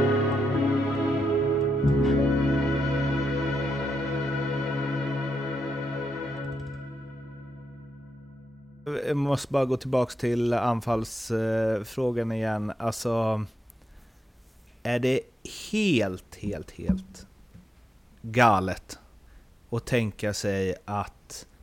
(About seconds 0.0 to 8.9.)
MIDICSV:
0, 0, Header, 1, 5, 480
1, 0, Start_track
1, 0, Key_signature, 4, "minor"
1, 0, Tempo, 1304348
1, 672, Time_signature, 4, 2, 24, 8
1, 3261, End_track
2, 0, Start_track
2, 0, Title_t, "Viola section"
2, 0, Program_c, 0, 48
2, 0, Note_on_c, 0, 66, 43
2, 0, Note_on_c, 0, 68, 38
2, 186, Note_off_c, 0, 68, 0
2, 188, Note_on_c, 0, 64, 36
2, 189, Note_off_c, 0, 66, 0
2, 190, Note_on_c, 0, 68, 35
2, 580, Note_off_c, 0, 64, 0
2, 581, Note_off_c, 0, 68, 0
2, 671, Note_on_c, 0, 71, 29
2, 672, Note_on_c, 0, 64, 27
2, 2327, Note_off_c, 0, 71, 0
2, 2329, Note_off_c, 0, 64, 0
2, 3261, End_track
3, 0, Start_track
3, 0, Title_t, "Grand piano"
3, 0, Program_c, 1, 0
3, 0, Control_c, 1, 64, 127
3, 0, Note_on_c, 1, 44, 33
3, 0, Note_on_c, 1, 59, 30
3, 0, Note_on_c, 1, 61, 29
3, 0, Note_on_c, 1, 64, 30
3, 97, Note_off_c, 1, 44, 0
3, 195, Note_off_c, 1, 61, 0
3, 195, Note_on_c, 1, 61, 30
3, 335, Note_off_c, 1, 59, 0
3, 434, Note_off_c, 1, 64, 0
3, 434, Note_on_c, 1, 64, 22
3, 578, Note_off_c, 1, 61, 0
3, 674, Note_off_c, 1, 64, 0
3, 674, Note_on_c, 1, 37, 21
3, 678, Control_c, 1, 64, 0
3, 699, Note_on_c, 1, 49, 20
3, 726, Note_on_c, 1, 59, 21
3, 742, Control_c, 1, 64, 127
3, 751, Note_on_c, 1, 61, 20
3, 776, Note_on_c, 1, 64, 21
3, 803, Note_on_c, 1, 73, 21
3, 2331, Note_off_c, 1, 37, 0
3, 2356, Note_off_c, 1, 49, 0
3, 2383, Note_off_c, 1, 59, 0
3, 2408, Note_off_c, 1, 61, 0
3, 2433, Note_off_c, 1, 64, 0
3, 2460, Note_off_c, 1, 73, 0
3, 3261, End_track
4, 0, Start_track
4, 0, Title_t, "Harp"
4, 0, Program_c, 2, 46
4, 0, Note_on_c, 2, 49, 36
4, 0, Note_on_c, 2, 56, 31
4, 0, Note_on_c, 2, 61, 30
4, 0, Note_on_c, 2, 64, 29
4, 73, Note_on_c, 2, 63, 24
4, 186, Note_off_c, 2, 64, 0
4, 190, Note_on_c, 2, 64, 33
4, 273, Note_off_c, 2, 63, 0
4, 294, Note_off_c, 2, 49, 0
4, 303, Note_off_c, 2, 61, 0
4, 307, Note_on_c, 2, 61, 24
4, 424, Note_off_c, 2, 56, 0
4, 429, Note_on_c, 2, 56, 24
4, 547, Note_off_c, 2, 61, 0
4, 552, Note_on_c, 2, 61, 19
4, 671, Note_on_c, 2, 49, 22
4, 698, Note_on_c, 2, 59, 21
4, 719, Note_off_c, 2, 61, 0
4, 724, Note_on_c, 2, 61, 21
4, 745, Note_off_c, 2, 64, 0
4, 749, Note_on_c, 2, 64, 21
4, 774, Note_on_c, 2, 73, 21
4, 1864, Note_off_c, 2, 56, 0
4, 2328, Note_off_c, 2, 49, 0
4, 2354, Note_off_c, 2, 59, 0
4, 2381, Note_off_c, 2, 61, 0
4, 2406, Note_off_c, 2, 64, 0
4, 2431, Note_off_c, 2, 73, 0
4, 3261, End_track
5, 0, Start_track
5, 0, Title_t, "Cello section"
5, 0, Program_c, 3, 48
5, 0, Note_on_c, 3, 49, 38
5, 565, Note_off_c, 3, 49, 0
5, 672, Note_on_c, 3, 49, 27
5, 2329, Note_off_c, 3, 49, 0
5, 3261, End_track
0, 0, End_of_file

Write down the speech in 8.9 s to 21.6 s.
eh, måste bara gå tillbaks till anfallsfrågan igen. Alltså... Är det helt, helt, helt galet att tänka sig att